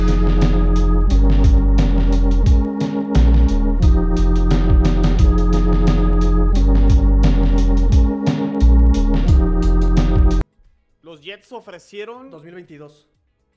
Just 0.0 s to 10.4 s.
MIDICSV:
0, 0, Header, 1, 4, 480
1, 0, Start_track
1, 0, Key_signature, -4, "minor"
1, 0, Tempo, 681818
1, 1735, Time_signature, 4, 2, 24, 8
1, 7331, End_track
2, 0, Start_track
2, 0, Title_t, "Tonewheel organ"
2, 0, Program_c, 0, 16
2, 0, Note_on_c, 0, 53, 77
2, 0, Note_on_c, 0, 63, 68
2, 0, Note_on_c, 0, 68, 78
2, 722, Note_off_c, 0, 53, 0
2, 735, Note_off_c, 0, 63, 0
2, 748, Note_off_c, 0, 68, 0
2, 755, Note_on_c, 0, 55, 72
2, 781, Note_on_c, 0, 61, 66
2, 809, Note_on_c, 0, 70, 80
2, 1682, Note_off_c, 0, 55, 0
2, 1695, Note_off_c, 0, 61, 0
2, 1709, Note_off_c, 0, 70, 0
2, 1713, Note_on_c, 0, 56, 74
2, 1740, Note_on_c, 0, 61, 67
2, 1767, Note_on_c, 0, 70, 81
2, 2641, Note_off_c, 0, 56, 0
2, 2655, Note_off_c, 0, 61, 0
2, 2668, Note_off_c, 0, 70, 0
2, 2673, Note_on_c, 0, 53, 76
2, 2698, Note_on_c, 0, 63, 66
2, 2726, Note_on_c, 0, 67, 81
2, 3601, Note_off_c, 0, 53, 0
2, 3614, Note_off_c, 0, 63, 0
2, 3628, Note_off_c, 0, 67, 0
2, 3633, Note_on_c, 0, 53, 76
2, 3660, Note_on_c, 0, 63, 70
2, 3686, Note_on_c, 0, 68, 88
2, 4561, Note_off_c, 0, 53, 0
2, 4575, Note_off_c, 0, 63, 0
2, 4588, Note_off_c, 0, 68, 0
2, 4594, Note_on_c, 0, 55, 70
2, 4620, Note_on_c, 0, 61, 65
2, 4646, Note_on_c, 0, 70, 84
2, 5522, Note_off_c, 0, 55, 0
2, 5535, Note_off_c, 0, 61, 0
2, 5548, Note_off_c, 0, 70, 0
2, 5558, Note_on_c, 0, 56, 78
2, 5585, Note_on_c, 0, 61, 70
2, 5612, Note_on_c, 0, 70, 83
2, 6484, Note_off_c, 0, 56, 0
2, 6497, Note_off_c, 0, 61, 0
2, 6511, Note_off_c, 0, 70, 0
2, 6514, Note_on_c, 0, 53, 74
2, 6541, Note_on_c, 0, 63, 64
2, 6568, Note_on_c, 0, 67, 79
2, 7331, Note_off_c, 0, 53, 0
2, 7331, Note_off_c, 0, 63, 0
2, 7331, Note_off_c, 0, 67, 0
2, 7331, End_track
3, 0, Start_track
3, 0, Title_t, "Sub bass"
3, 0, Program_c, 1, 38
3, 0, Note_on_c, 1, 29, 90
3, 756, Note_off_c, 1, 29, 0
3, 777, Note_on_c, 1, 31, 90
3, 1257, Note_on_c, 1, 29, 96
3, 1268, Note_off_c, 1, 31, 0
3, 1715, Note_off_c, 1, 29, 0
3, 2218, Note_on_c, 1, 34, 84
3, 2431, Note_off_c, 1, 34, 0
3, 2460, Note_on_c, 1, 27, 88
3, 2917, Note_off_c, 1, 27, 0
3, 2941, Note_on_c, 1, 29, 74
3, 3637, Note_off_c, 1, 29, 0
3, 3657, Note_on_c, 1, 29, 96
3, 4622, Note_on_c, 1, 31, 90
3, 4632, Note_off_c, 1, 29, 0
3, 5102, Note_on_c, 1, 29, 98
3, 5112, Note_off_c, 1, 31, 0
3, 5558, Note_off_c, 1, 29, 0
3, 6061, Note_on_c, 1, 34, 84
3, 6272, Note_off_c, 1, 34, 0
3, 6302, Note_on_c, 1, 27, 85
3, 6758, Note_off_c, 1, 27, 0
3, 6781, Note_on_c, 1, 29, 81
3, 7331, Note_off_c, 1, 29, 0
3, 7331, End_track
4, 0, Start_track
4, 0, Title_t, "Drums"
4, 55, Note_on_c, 9, 42, 62
4, 59, Note_on_c, 9, 38, 35
4, 125, Note_off_c, 9, 42, 0
4, 129, Note_off_c, 9, 38, 0
4, 191, Note_on_c, 9, 38, 40
4, 261, Note_off_c, 9, 38, 0
4, 292, Note_on_c, 9, 42, 76
4, 296, Note_on_c, 9, 38, 109
4, 362, Note_off_c, 9, 42, 0
4, 367, Note_off_c, 9, 38, 0
4, 534, Note_on_c, 9, 42, 60
4, 604, Note_off_c, 9, 42, 0
4, 775, Note_on_c, 9, 42, 77
4, 846, Note_off_c, 9, 42, 0
4, 914, Note_on_c, 9, 38, 42
4, 984, Note_off_c, 9, 38, 0
4, 1014, Note_on_c, 9, 36, 92
4, 1015, Note_on_c, 9, 42, 66
4, 1084, Note_off_c, 9, 36, 0
4, 1085, Note_off_c, 9, 42, 0
4, 1254, Note_on_c, 9, 42, 76
4, 1258, Note_on_c, 9, 38, 106
4, 1324, Note_off_c, 9, 42, 0
4, 1328, Note_off_c, 9, 38, 0
4, 1394, Note_on_c, 9, 38, 35
4, 1465, Note_off_c, 9, 38, 0
4, 1496, Note_on_c, 9, 42, 62
4, 1566, Note_off_c, 9, 42, 0
4, 1628, Note_on_c, 9, 42, 37
4, 1698, Note_off_c, 9, 42, 0
4, 1734, Note_on_c, 9, 36, 105
4, 1734, Note_on_c, 9, 42, 80
4, 1804, Note_off_c, 9, 36, 0
4, 1804, Note_off_c, 9, 42, 0
4, 1974, Note_on_c, 9, 42, 59
4, 1978, Note_on_c, 9, 38, 46
4, 2045, Note_off_c, 9, 42, 0
4, 2049, Note_off_c, 9, 38, 0
4, 2215, Note_on_c, 9, 42, 82
4, 2219, Note_on_c, 9, 38, 105
4, 2285, Note_off_c, 9, 42, 0
4, 2290, Note_off_c, 9, 38, 0
4, 2352, Note_on_c, 9, 38, 45
4, 2423, Note_off_c, 9, 38, 0
4, 2453, Note_on_c, 9, 42, 60
4, 2524, Note_off_c, 9, 42, 0
4, 2693, Note_on_c, 9, 42, 77
4, 2694, Note_on_c, 9, 36, 96
4, 2763, Note_off_c, 9, 42, 0
4, 2764, Note_off_c, 9, 36, 0
4, 2933, Note_on_c, 9, 42, 65
4, 3004, Note_off_c, 9, 42, 0
4, 3067, Note_on_c, 9, 42, 38
4, 3137, Note_off_c, 9, 42, 0
4, 3172, Note_on_c, 9, 42, 85
4, 3176, Note_on_c, 9, 38, 103
4, 3242, Note_off_c, 9, 42, 0
4, 3246, Note_off_c, 9, 38, 0
4, 3308, Note_on_c, 9, 36, 86
4, 3378, Note_off_c, 9, 36, 0
4, 3412, Note_on_c, 9, 42, 73
4, 3416, Note_on_c, 9, 38, 94
4, 3482, Note_off_c, 9, 42, 0
4, 3486, Note_off_c, 9, 38, 0
4, 3545, Note_on_c, 9, 42, 73
4, 3549, Note_on_c, 9, 38, 93
4, 3615, Note_off_c, 9, 42, 0
4, 3619, Note_off_c, 9, 38, 0
4, 3651, Note_on_c, 9, 42, 87
4, 3654, Note_on_c, 9, 36, 102
4, 3721, Note_off_c, 9, 42, 0
4, 3724, Note_off_c, 9, 36, 0
4, 3787, Note_on_c, 9, 42, 41
4, 3857, Note_off_c, 9, 42, 0
4, 3891, Note_on_c, 9, 42, 63
4, 3895, Note_on_c, 9, 38, 35
4, 3962, Note_off_c, 9, 42, 0
4, 3966, Note_off_c, 9, 38, 0
4, 4031, Note_on_c, 9, 38, 45
4, 4102, Note_off_c, 9, 38, 0
4, 4133, Note_on_c, 9, 42, 81
4, 4137, Note_on_c, 9, 38, 106
4, 4203, Note_off_c, 9, 42, 0
4, 4207, Note_off_c, 9, 38, 0
4, 4374, Note_on_c, 9, 42, 57
4, 4444, Note_off_c, 9, 42, 0
4, 4613, Note_on_c, 9, 42, 79
4, 4683, Note_off_c, 9, 42, 0
4, 4752, Note_on_c, 9, 38, 45
4, 4823, Note_off_c, 9, 38, 0
4, 4855, Note_on_c, 9, 36, 94
4, 4855, Note_on_c, 9, 42, 69
4, 4925, Note_off_c, 9, 42, 0
4, 4926, Note_off_c, 9, 36, 0
4, 5092, Note_on_c, 9, 42, 83
4, 5097, Note_on_c, 9, 38, 113
4, 5163, Note_off_c, 9, 42, 0
4, 5167, Note_off_c, 9, 38, 0
4, 5235, Note_on_c, 9, 38, 34
4, 5305, Note_off_c, 9, 38, 0
4, 5336, Note_on_c, 9, 42, 64
4, 5407, Note_off_c, 9, 42, 0
4, 5471, Note_on_c, 9, 42, 41
4, 5541, Note_off_c, 9, 42, 0
4, 5577, Note_on_c, 9, 36, 103
4, 5577, Note_on_c, 9, 42, 82
4, 5647, Note_off_c, 9, 36, 0
4, 5648, Note_off_c, 9, 42, 0
4, 5818, Note_on_c, 9, 42, 70
4, 5823, Note_on_c, 9, 38, 100
4, 5889, Note_off_c, 9, 42, 0
4, 5893, Note_off_c, 9, 38, 0
4, 6057, Note_on_c, 9, 42, 58
4, 6128, Note_off_c, 9, 42, 0
4, 6295, Note_on_c, 9, 42, 74
4, 6365, Note_off_c, 9, 42, 0
4, 6435, Note_on_c, 9, 38, 42
4, 6506, Note_off_c, 9, 38, 0
4, 6534, Note_on_c, 9, 42, 81
4, 6536, Note_on_c, 9, 36, 101
4, 6605, Note_off_c, 9, 42, 0
4, 6606, Note_off_c, 9, 36, 0
4, 6776, Note_on_c, 9, 42, 66
4, 6846, Note_off_c, 9, 42, 0
4, 6910, Note_on_c, 9, 42, 41
4, 6981, Note_off_c, 9, 42, 0
4, 7017, Note_on_c, 9, 42, 80
4, 7021, Note_on_c, 9, 38, 100
4, 7087, Note_off_c, 9, 42, 0
4, 7091, Note_off_c, 9, 38, 0
4, 7150, Note_on_c, 9, 36, 85
4, 7220, Note_off_c, 9, 36, 0
4, 7256, Note_on_c, 9, 42, 59
4, 7326, Note_off_c, 9, 42, 0
4, 7331, End_track
0, 0, End_of_file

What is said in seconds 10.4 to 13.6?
Los Jets ofrecieron. 2022.